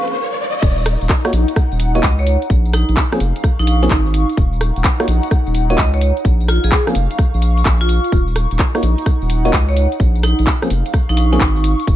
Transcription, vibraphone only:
1.95 2.13 D#5 medium
2.19 2.36 C#5 medium
2.74 2.94 D#4 medium
3.59 3.64 D#4 medium
3.67 3.77 D#4 medium
3.83 4.30 D#4 loud
5.70 5.87 D#5 loud
5.94 6.11 C#5 medium
6.49 6.61 F4 medium
6.64 6.81 G#4 medium
7.81 8.19 F4 medium
9.45 9.63 D#5 loud
9.69 9.86 C#5 medium
10.24 10.44 D#4 medium
11.09 11.14 D#4 medium
11.17 11.27 D#4 medium
11.33 11.79 D#4 medium

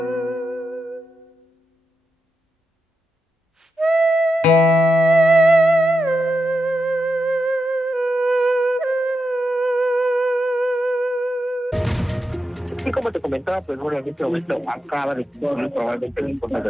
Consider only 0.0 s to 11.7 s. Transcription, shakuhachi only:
0.00 0.96 B4 soft
3.79 4.43 E5 medium
4.47 6.09 E5 medium
6.07 7.94 C5 medium
7.93 8.79 B4 medium
8.80 9.15 C5 medium
8.80 8.85 E5 soft
9.15 9.28 C5 medium
9.28 11.72 B4 medium

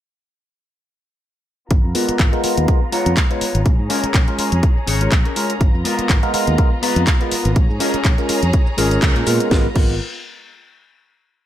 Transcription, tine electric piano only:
1.95 2.29 G#3 medium
1.95 2.30 B3 medium
1.95 2.30 F4 medium
1.95 2.30 A#4 medium
2.33 2.41 G#3 medium
2.33 2.41 B3 medium
2.33 2.41 F4 medium
2.33 2.42 A#4 loud
2.44 2.66 G#3 medium
2.44 2.66 B3 medium
2.44 2.66 F4 medium
2.44 2.66 A#4 medium
2.68 2.78 G#3 medium
2.68 2.79 B3 medium
2.68 2.79 F4 medium
2.68 2.79 A#4 medium
2.92 3.27 G#3 medium
2.92 3.27 B3 medium
2.92 3.27 F4 medium
2.92 3.27 A#5 medium
3.30 3.44 G#3 medium
3.30 3.44 B3 medium
3.30 3.44 F4 medium
3.30 3.45 B4 medium
3.90 4.06 G#3 medium
3.90 4.06 C#4 medium
3.90 4.06 F4 medium
3.90 4.06 A#4 loud
4.27 4.36 G#3 medium
4.27 4.36 C#4 medium
4.27 4.36 F4 medium
4.27 4.36 A#4 loud
4.39 4.49 G#3 medium
4.39 4.49 C#4 medium
4.39 4.49 F4 medium
4.39 4.50 A#4 medium
5.01 5.09 G#3 medium
5.01 5.09 C#4 medium
5.01 5.09 F4 medium
5.01 5.10 A#4 medium
5.36 5.52 G#3 medium
5.36 5.52 C#4 medium
5.36 5.52 F4 medium
5.36 5.53 A#4 loud
5.85 6.20 G#3 medium
5.85 6.20 B3 medium
5.85 6.20 F4 medium
5.85 6.20 A#4 medium
6.23 6.31 G#3 medium
6.23 6.31 B3 medium
6.23 6.31 F4 medium
6.23 6.31 A#4 loud
6.33 6.56 G#3 medium
6.33 6.56 B3 medium
6.33 6.56 F4 medium
6.33 6.56 A#4 medium
6.58 6.68 G#3 medium
6.58 6.69 B3 medium
6.58 6.69 F4 medium
6.58 6.69 A#4 loud
6.82 7.17 G#3 medium
6.82 7.17 B3 medium
6.82 7.17 F4 medium
6.82 7.18 A#5 medium
7.20 7.34 G#3 medium
7.20 7.34 B3 medium
7.20 7.35 F4 medium
7.20 7.35 B4 medium
7.80 7.96 G#3 medium
7.80 7.96 C#4 medium
7.80 7.96 F4 medium
7.80 7.96 A#4 loud
8.18 8.26 G#3 medium
8.18 8.26 C#4 medium
8.18 8.27 F4 medium
8.18 8.27 A#4 loud
8.29 8.39 G#3 medium
8.29 8.39 C#4 medium
8.29 8.39 F4 medium
8.29 8.40 A#4 medium
8.77 9.00 G#3 loud
8.77 9.00 C#4 medium
8.77 9.00 F4 medium
8.77 9.00 A#4 loud
9.02 9.24 G#3 medium
9.02 9.24 C#4 medium
9.02 9.24 F4 medium
9.02 9.24 A#4 medium
9.26 9.49 G#3 loud
9.26 9.50 B3 medium
9.26 9.51 F4 medium
9.26 9.51 A#4 loud
9.50 9.65 G#3 medium
9.50 9.66 B3 medium
9.50 9.66 F4 medium
9.50 9.66 A#4 medium
9.74 9.94 G#3 medium
9.74 9.94 B3 medium
9.74 9.94 F4 medium
9.74 9.95 A#4 medium

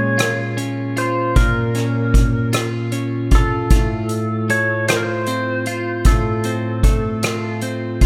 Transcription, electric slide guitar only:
0.00 0.54 C#5 medium
0.98 1.38 C5 medium
1.36 2.50 A#4 medium
3.35 4.47 A4 medium
4.50 4.88 C#5 medium
4.89 4.96 C5 medium
4.96 5.03 A#4 medium
5.03 6.09 C5 medium
6.06 7.58 A4 medium

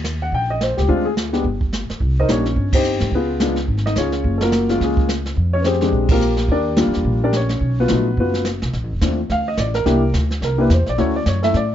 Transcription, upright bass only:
0.00 0.29 D#2 medium
0.32 0.74 A#1 medium
0.78 0.88 C#2 medium
0.88 1.42 D2 medium
1.45 1.86 G1 medium
1.90 muted upright bass stroke soft
2.01 2.27 C2 medium
2.29 2.55 A#1 medium
2.56 2.98 G1 medium
3.01 3.11 G#2 medium
3.11 3.65 C#2 medium
3.68 3.95 G#1 medium
3.97 4.23 C#2 medium
4.24 4.78 F#1 medium
4.81 5.34 C#2 medium
5.37 5.90 F2 medium
5.92 6.46 A#1 medium
6.48 6.84 D#2 medium
6.87 6.96 F2 medium
6.96 7.04 E2 medium
7.05 7.59 A#1 medium
7.61 7.87 B1 medium
7.91 8.17 A#1 medium
8.17 8.59 F#1 medium
8.63 8.73 B1 medium
8.74 8.83 A#1 medium
8.83 8.92 A1 soft
8.92 9.00 F1 medium
9.01 9.29 D#2 medium
9.30 9.57 D2 medium
9.58 9.85 A1 medium
9.86 10.13 C2 medium
10.14 10.41 D2 medium
10.41 10.69 C2 medium
10.70 10.80 E2 medium
10.79 10.88 C2 medium
10.88 10.97 A#1 medium
10.98 11.25 D2 medium
11.26 11.53 F#2 medium
11.54 11.74 A2 medium

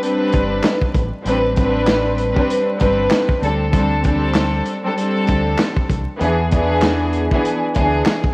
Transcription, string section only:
0.00 1.02 G3 loud
0.00 1.02 C4 medium
0.00 1.03 D4 medium
0.00 1.03 B4 loud
1.24 1.53 G3 loud
1.24 1.54 C4 medium
1.24 1.55 D4 medium
1.24 1.55 B4 loud
1.55 2.28 G3 loud
1.55 2.29 C4 medium
1.55 2.29 D4 medium
1.55 2.30 B4 loud
2.34 2.63 G3 medium
2.34 2.64 C4 medium
2.34 2.64 D4 medium
2.34 2.65 B4 medium
2.78 3.37 G3 loud
2.78 3.38 C4 medium
2.78 3.38 D4 medium
2.78 3.39 B4 loud
3.41 3.71 G3 medium
3.41 3.71 C4 medium
3.41 3.71 D4 medium
3.41 3.72 A4 medium
3.72 4.01 G3 loud
3.72 4.02 C4 medium
3.72 4.02 D4 medium
3.72 4.03 A4 loud
4.02 4.76 G3 loud
4.02 4.76 C4 medium
4.02 4.77 D4 medium
4.02 4.77 A4 loud
4.83 4.92 G3 loud
4.83 4.93 C4 medium
4.83 4.94 D4 medium
4.83 4.95 A4 medium
4.94 5.96 G3 loud
4.94 5.96 C4 medium
4.94 5.97 D4 medium
4.94 5.97 A4 loud
6.19 6.49 E3 loud
6.19 6.49 B3 medium
6.19 6.50 D4 medium
6.19 6.50 G#4 loud
6.50 7.23 E3 loud
6.50 7.24 B3 medium
6.50 7.24 D4 medium
6.50 7.25 G#4 loud
7.31 7.59 E3 loud
7.31 7.59 B3 medium
7.31 7.60 D4 medium
7.31 7.60 G#4 medium
7.73 8.32 E3 medium
7.73 8.32 B3 medium
7.73 8.33 D4 medium
7.73 8.33 G#4 loud

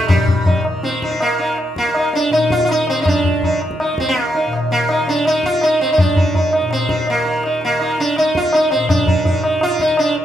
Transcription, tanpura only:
0.00 1.74 D#2 medium
0.00 0.09 A#2 medium
0.00 0.64 D#3 medium
0.09 2.29 A#2 medium
0.64 1.19 D#3 medium
1.19 2.83 D#3 medium
1.74 3.92 D#2 medium
2.29 4.46 A#2 medium
2.84 3.39 D#3 medium
3.39 5.00 D#3 medium
3.92 6.08 D#2 medium
4.46 6.61 A#2 medium
5.00 5.53 D#3 medium
5.53 7.14 D#3 medium
6.08 8.22 D#2 medium
6.61 8.74 A#2 medium
7.14 7.69 D#3 medium
7.69 9.28 D#3 medium
8.22 10.25 D#2 medium
8.75 10.25 A#2 medium
9.28 9.83 D#3 medium
9.83 10.25 D#3 medium

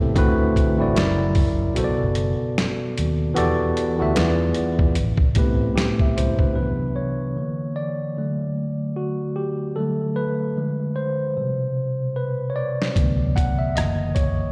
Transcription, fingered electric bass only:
0.00 0.11 C#2 medium
0.17 0.50 D2 loud
0.81 0.94 A1 medium
0.98 1.65 F#1 loud
1.78 1.97 B1 medium
2.01 2.34 F#1 medium
2.98 3.31 D#2 medium
3.38 3.71 E2 medium
4.02 4.15 D2 medium
4.18 4.51 E2 loud
4.58 muted fingered electric bass stroke soft
4.80 5.00 E2 medium
4.98 5.65 A1 medium
6.18 6.51 C#2 medium
12.97 13.73 D2 medium
13.78 14.51 F#1 medium

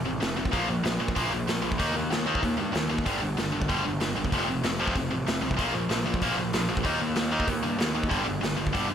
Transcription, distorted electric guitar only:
0.05 0.19 F2 medium
0.05 0.20 C3 medium
0.21 0.35 F2 medium
0.21 0.35 C3 medium
0.37 0.51 F2 medium
0.37 0.51 C3 medium
0.52 0.67 A#2 medium
0.52 0.67 F3 medium
0.52 0.68 A#3 loud
0.69 0.83 A#2 medium
0.69 0.83 F3 medium
0.84 0.98 A#2 medium
0.84 0.99 F3 medium
1.00 1.15 A#2 medium
1.00 1.15 F3 medium
1.16 1.31 A#2 medium
1.16 1.31 F3 medium
1.16 1.32 A#3 loud
1.32 1.46 A#2 medium
1.32 1.46 F3 medium
1.48 1.61 A#2 medium
1.48 1.62 F3 medium
1.62 1.77 A#2 medium
1.62 1.77 F3 medium
1.78 1.94 D#3 medium
1.78 1.94 A#3 medium
1.78 1.94 D#4 loud
1.95 2.09 D#3 medium
1.95 2.09 A#3 medium
2.10 2.25 D#3 medium
2.10 2.25 A#3 medium
2.27 2.41 D#3 medium
2.27 2.41 A#3 loud
2.27 2.42 D#4 loud
2.42 2.57 D#3 medium
2.42 2.57 A#3 medium
2.58 2.72 D#3 medium
2.58 2.73 A#3 medium
2.73 2.88 D#3 medium
2.73 2.88 A#3 medium
2.90 3.04 D#3 medium
2.90 3.04 A#3 medium
3.06 3.20 G2 medium
3.06 3.20 D3 medium
3.06 3.21 G3 loud
3.21 3.36 G2 medium
3.21 3.36 D3 medium
3.37 3.51 G2 medium
3.37 3.52 D3 medium
3.52 3.67 G2 medium
3.52 3.67 D3 medium
3.69 3.84 G2 medium
3.69 3.84 D3 loud
3.69 3.84 G3 medium
3.86 3.99 G2 medium
3.86 4.00 D3 medium
4.01 4.15 G2 medium
4.01 4.15 D3 medium
4.16 4.31 G2 medium
4.16 4.31 D3 medium
4.33 4.48 F2 medium
4.33 4.48 C3 loud
4.33 4.48 F3 loud
4.49 4.63 F2 medium
4.49 4.63 C3 medium
4.64 4.78 F2 medium
4.64 4.78 C3 medium
4.79 4.94 F2 medium
4.79 4.95 C3 loud
4.79 4.95 F3 loud
4.95 5.09 F2 medium
4.95 5.10 C3 medium
5.11 5.25 F2 medium
5.11 5.25 C3 medium
5.27 5.41 F2 medium
5.27 5.41 C3 medium
5.42 5.57 F2 medium
5.42 5.57 C3 medium
5.57 5.73 A#2 medium
5.57 5.73 F3 medium
5.57 5.73 A#3 loud
5.74 5.88 A#2 medium
5.74 5.88 F3 medium
5.89 6.04 A#2 medium
5.89 6.04 F3 medium
6.06 6.20 A#2 medium
6.06 6.20 F3 medium
6.22 6.37 A#2 medium
6.22 6.37 F3 medium
6.22 6.37 A#3 medium
6.38 6.52 A#2 medium
6.38 6.52 F3 medium
6.54 6.68 A#2 medium
6.54 6.68 F3 medium
6.69 6.83 A#2 medium
6.69 6.83 F3 medium
6.84 6.99 D#3 medium
6.84 7.00 A#3 medium
6.84 7.00 D#4 medium
7.00 7.15 D#3 medium
7.00 7.15 A#3 medium
7.16 7.31 D#3 medium
7.16 7.31 A#3 medium
7.32 7.45 D#3 loud
7.32 7.46 A#3 medium
7.32 7.47 D#4 loud
7.47 7.62 D#3 medium
7.47 7.62 A#3 medium
7.63 7.78 D#3 medium
7.63 7.78 A#3 medium
7.79 7.93 D#3 medium
7.79 7.94 A#3 medium
7.95 8.09 D#3 medium
7.95 8.10 A#3 medium
8.09 8.24 G2 medium
8.09 8.24 D3 medium
8.09 8.26 G3 medium
8.25 8.40 G2 medium
8.25 8.40 D3 medium
8.41 8.56 G2 medium
8.41 8.56 D3 medium
8.57 8.72 G2 medium
8.57 8.72 D3 medium
8.73 8.88 G2 medium
8.73 8.88 D3 medium
8.73 8.89 G3 medium
8.89 8.95 G2 medium
8.89 8.95 D3 medium

